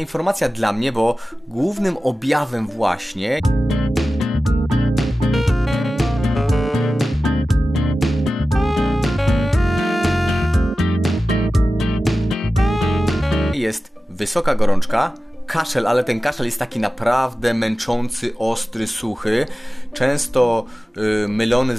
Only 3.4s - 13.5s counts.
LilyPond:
<<
  \new Staff \with { instrumentName = "Tenor saxophone" } { \time 4/4 \key bes \mixolydian \tempo 4 = 118 r2. \tuplet 3/2 { r4 bes'8 } | \tuplet 3/2 { f'8 des'8 des'8 bes8 f8 des8 } d4 r4 | r2 aes'4 f'16 des'8. | f'2. r4 |
r2 aes'4 f'16 des'8. | }
  \new Staff \with { instrumentName = "Clean electric guitar" } { \time 4/4 \key bes \mixolydian r8 <bes, aes c' d'>8 r8 <bes, aes c' d'>8 r8 <bes, aes c' d'>8 r8 <bes, aes c' d'>8 | r8 <bes, aes c' d'>8 r8 <bes, aes c' d'>8 r8 <bes, aes c' d'>8 r8 <bes, aes c' d'>8 | r8 <bes, aes c' d'>8 r8 <bes, aes c' d'>8 r8 <bes, aes c' d'>8 r8 <bes, aes c' d'>8 | r8 <f a ees' g'>8 r8 <f a ees' g'>8 r8 <f a ees' g'>8 r8 <f a ees' g'>8 |
r8 <f a ees' g'>8 r8 <f a ees' g'>8 r8 <f a ees' g'>8 r8 <f a ees' g'>8 | }
  \new Staff \with { instrumentName = "Tonewheel organ" } { \clef bass \time 4/4 \key bes \mixolydian <d aes c'>4. r8 <d aes bes>8 <d aes c'>8. r16 <d aes c'>8 | <d aes c'>4. r8 <d aes c'>8 <d aes c'>8. r16 <d aes c'>8 | <d aes c'>4. r8 <d aes c'>8 <d aes c'>8. r16 <d aes bes>8 | <g a ees'>4. r8 <g a c'>8 <g a ees'>8. r16 <g a ees'>8 |
<g a ees'>4. r8 <g a ees'>8 <g a ees'>8. r16 <g a ees'>8 | }
  \new Staff \with { instrumentName = "Fingered electric bass" } { \clef bass \time 4/4 \key bes \mixolydian bes,,4 d,8 r16 d,8. bes,,8. bes,,8. | bes,,8 r8 bes,,8. aes,,8 r16 bes,8. d,8. | d,4 d,8 r16 d,8. bes,,8. g,,8. | f,,8 r8 f,,8. ees,8 r16 f,8. a,,8. |
a,,4 a,,8 r16 a,,8. f,,8. d,8. | }
  \new DrumStaff \with { instrumentName = "Drums" } \drummode { \time 4/4 <hh bd>8 hh8 <hh sn>8 hh8 <hh bd>8 hh8 <hh sn>8 hh8 | <hh bd>8 hh8 <hh sn>8 hh8 <hh bd>8 hh8 <hh sn>8 hh8 | <hh bd>8 hh8 <hh sn>8 hh8 <hh bd>8 hh8 <hh sn>8 <hh bd>8 | <hh bd>8 hh8 <hh sn>8 hh8 <hh bd>8 hh8 <hh sn>8 hh8 |
<hh bd>8 hh8 <hh sn>8 hh8 <hh bd>8 hh8 <hh sn>8 hh8 | }
>>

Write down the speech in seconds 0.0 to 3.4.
informacja dla mnie, bo głównym objawem właśnie